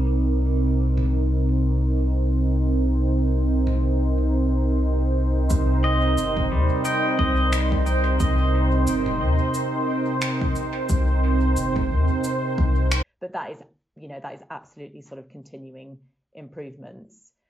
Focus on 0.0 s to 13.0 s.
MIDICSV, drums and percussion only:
0, 0, Header, 1, 2, 480
1, 0, Start_track
1, 0, Key_signature, -3, "minor"
1, 0, Tempo, 674157
1, 79, Time_signature, 4, 2, 24, 8
1, 9277, End_track
2, 0, Start_track
2, 0, Title_t, "Drums"
2, 693, Note_on_c, 9, 45, 65
2, 765, Note_off_c, 9, 45, 0
2, 2612, Note_on_c, 9, 45, 65
2, 2684, Note_off_c, 9, 45, 0
2, 3916, Note_on_c, 9, 82, 53
2, 3919, Note_on_c, 9, 36, 119
2, 3987, Note_off_c, 9, 82, 0
2, 3990, Note_off_c, 9, 36, 0
2, 4398, Note_on_c, 9, 82, 55
2, 4469, Note_off_c, 9, 82, 0
2, 4532, Note_on_c, 9, 45, 81
2, 4536, Note_on_c, 9, 36, 60
2, 4603, Note_off_c, 9, 45, 0
2, 4608, Note_off_c, 9, 36, 0
2, 4876, Note_on_c, 9, 82, 52
2, 4948, Note_off_c, 9, 82, 0
2, 5119, Note_on_c, 9, 36, 105
2, 5190, Note_off_c, 9, 36, 0
2, 5359, Note_on_c, 9, 26, 85
2, 5359, Note_on_c, 9, 82, 51
2, 5430, Note_off_c, 9, 26, 0
2, 5430, Note_off_c, 9, 82, 0
2, 5497, Note_on_c, 9, 36, 101
2, 5568, Note_off_c, 9, 36, 0
2, 5599, Note_on_c, 9, 82, 31
2, 5670, Note_off_c, 9, 82, 0
2, 5838, Note_on_c, 9, 82, 57
2, 5839, Note_on_c, 9, 36, 123
2, 5909, Note_off_c, 9, 82, 0
2, 5910, Note_off_c, 9, 36, 0
2, 6317, Note_on_c, 9, 82, 59
2, 6388, Note_off_c, 9, 82, 0
2, 6452, Note_on_c, 9, 45, 76
2, 6523, Note_off_c, 9, 45, 0
2, 6794, Note_on_c, 9, 82, 53
2, 6866, Note_off_c, 9, 82, 0
2, 7275, Note_on_c, 9, 26, 89
2, 7275, Note_on_c, 9, 82, 52
2, 7346, Note_off_c, 9, 26, 0
2, 7346, Note_off_c, 9, 82, 0
2, 7415, Note_on_c, 9, 36, 107
2, 7487, Note_off_c, 9, 36, 0
2, 7515, Note_on_c, 9, 82, 30
2, 7586, Note_off_c, 9, 82, 0
2, 7754, Note_on_c, 9, 82, 54
2, 7758, Note_on_c, 9, 36, 121
2, 7826, Note_off_c, 9, 82, 0
2, 7829, Note_off_c, 9, 36, 0
2, 8235, Note_on_c, 9, 82, 56
2, 8306, Note_off_c, 9, 82, 0
2, 8371, Note_on_c, 9, 45, 75
2, 8376, Note_on_c, 9, 36, 66
2, 8442, Note_off_c, 9, 45, 0
2, 8447, Note_off_c, 9, 36, 0
2, 8715, Note_on_c, 9, 82, 53
2, 8786, Note_off_c, 9, 82, 0
2, 8958, Note_on_c, 9, 36, 112
2, 9029, Note_off_c, 9, 36, 0
2, 9196, Note_on_c, 9, 26, 91
2, 9196, Note_on_c, 9, 82, 51
2, 9267, Note_off_c, 9, 26, 0
2, 9267, Note_off_c, 9, 82, 0
2, 9277, End_track
0, 0, End_of_file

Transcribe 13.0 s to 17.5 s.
But that is, you know, that is absolutely sort of continuing improvements.